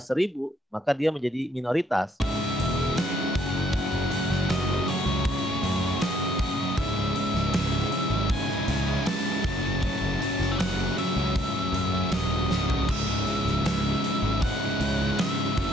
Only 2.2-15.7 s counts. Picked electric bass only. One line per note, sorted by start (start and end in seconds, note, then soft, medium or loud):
2.20 2.32 G#1 medium
2.59 2.88 E1 loud
3.35 3.79 F#1 medium
3.92 4.07 F#1 loud
4.30 4.45 F#1 medium
4.49 4.78 F#1 medium
5.06 5.35 C#2 medium
5.63 5.92 F#2 loud
6.77 6.92 C#1 loud
6.96 7.11 C#1 loud
7.34 7.49 C#1 medium
7.53 7.82 C#1 loud
8.10 8.39 G#1 medium
8.68 8.97 C#2 loud
9.44 9.88 F#1 medium
10.01 10.16 F#1 loud
10.39 10.54 F#1 medium
10.59 10.88 F#1 loud
11.16 11.46 C#2 medium
11.73 12.02 F#2 loud
12.12 12.46 D#1 loud
12.49 12.84 C#1 medium
12.88 13.03 C#1 loud
13.07 13.22 C#1 loud
13.45 13.60 C#1 medium
13.64 13.94 C#1 loud
14.22 14.52 G#1 loud
14.80 15.10 C#2 loud
15.57 15.72 F#1 loud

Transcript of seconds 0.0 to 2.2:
seribu, maka dia menjadi minoritas,